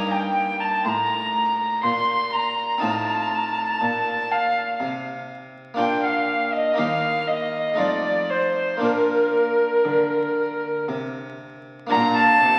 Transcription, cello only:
Already playing: G2
0.85 A2
1.84 A#2
2.82 A2
3.82 A#2
4.80 C3
5.79 A#2
6.79 D#2
7.79 F2
8.82 A#2
9.85 D3
10.89 C3
11.91 A#2
12.41 C3

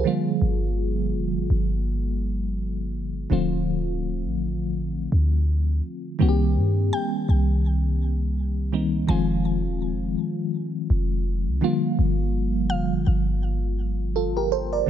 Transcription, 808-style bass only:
0.42 G1
1.14 F1
1.35 G1
1.50 G1
3.31 D1
4.25 A1
5.12 D2
6.21 C2
6.57 G2
7.29 C2
9.09 F1
9.67 D#1
9.92 F1
10.90 F1
11.47 C2
11.99 G1
12.71 F1
12.92 G1
13.07 G1

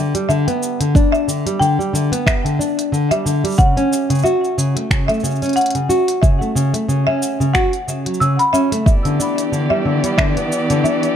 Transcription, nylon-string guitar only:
Already playing: D3
0.15 G3
0.29 D3
0.48 B3
0.80 D3
0.95 D4
1.28 D3
1.46 G3
1.61 D3
1.79 G3
1.93 D3
2.12 B3
2.45 D3
2.59 D4
2.92 D3
3.11 G3
3.26 D3
3.44 G3
3.58 C#3
3.77 C#4
4.10 C#3
4.24 F#4
4.58 C#3
4.76 A3
4.91 C#3
5.09 A3
5.23 C#3
5.42 C#4
5.75 C#3
5.89 F#4
6.23 C#3
6.41 A3
6.55 C#3
6.74 A3
6.88 C#3
7.07 C#4
7.40 C#3
7.55 F#4
7.88 C#3
8.06 F#3
8.21 C#3
8.54 C#4
8.72 A3
9.05 D3
9.20 D4
9.52 D3
9.71 G3
9.85 D3
10.04 G3
10.18 D3
10.37 B3
10.70 D3
10.84 D4

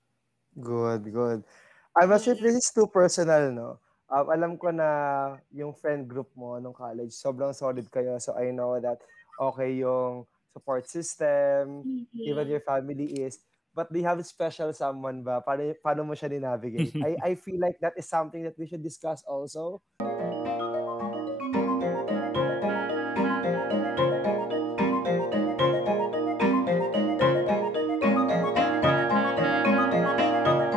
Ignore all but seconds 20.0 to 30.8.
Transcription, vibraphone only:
20.05 G#4
20.32 D#4
20.59 F4
21.13 D#4
21.40 C4
21.54 C4
21.81 G4
22.08 D#4
22.34 F4
22.62 G#4
22.89 D#4
23.16 C4
23.43 G4
23.70 D#4
23.97 F4
24.24 G#4
24.51 D#4
24.78 C4
25.05 G4
25.32 D#4
25.59 F4
25.86 G#4
26.13 D#4
26.40 C4
26.67 G4
26.94 D#4
27.21 F4
27.48 G#4
27.75 D#4
28.02 C4
28.29 G#4
28.57 D#4
28.84 F4
29.11 C5
29.37 D#4
29.65 C4
29.91 G#4
30.18 D#4
30.45 F4
30.72 C5

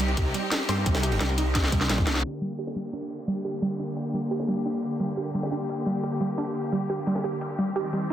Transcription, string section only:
Already playing: C4 D#4 G4
2.24 D3 A#3 G4
7.76 D#3 C4

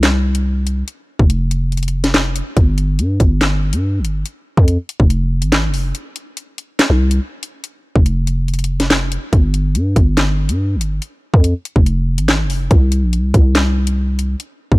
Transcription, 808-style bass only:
Already playing: C2
1.19 F1
2.57 G1
2.99 G2
3.20 G1
3.73 G2
3.99 G1
4.57 F2
5.00 F1
5.42 G#1
5.68 F1
6.90 C2
7.96 F1
9.33 G1
9.75 G2
9.96 G1
10.49 G2
10.75 G1
11.34 F2
11.76 F1
12.18 G#1
12.44 F1
12.71 C2
13.02 A#1
13.18 C2
13.34 C2
14.72 F1

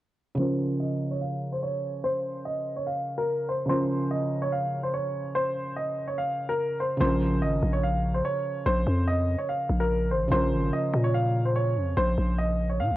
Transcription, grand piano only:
0.38 C5
0.80 D#5
1.11 C#5
1.21 F5
1.52 C5
1.63 C#5
2.04 C5
2.45 D#5
2.76 C#5
2.87 F5
3.18 A#4
3.49 C5
3.69 C5
4.11 D#5
4.42 C#5
4.52 F5
4.83 C5
4.94 C#5
5.35 C5
5.76 D#5
6.08 C#5
6.18 F5
6.49 A#4
6.80 C5
7.01 C5
7.42 D#5
7.73 C#5
7.83 F5
8.14 C5
8.25 C#5
8.66 C5
9.08 D#5
9.38 C#5
9.49 F5
9.80 A#4
10.11 C5
10.32 C5
10.73 D#5
11.04 C#5
11.14 F5
11.45 C5
11.56 C#5
11.97 C5
12.38 D#5
12.70 C#5
12.80 F5

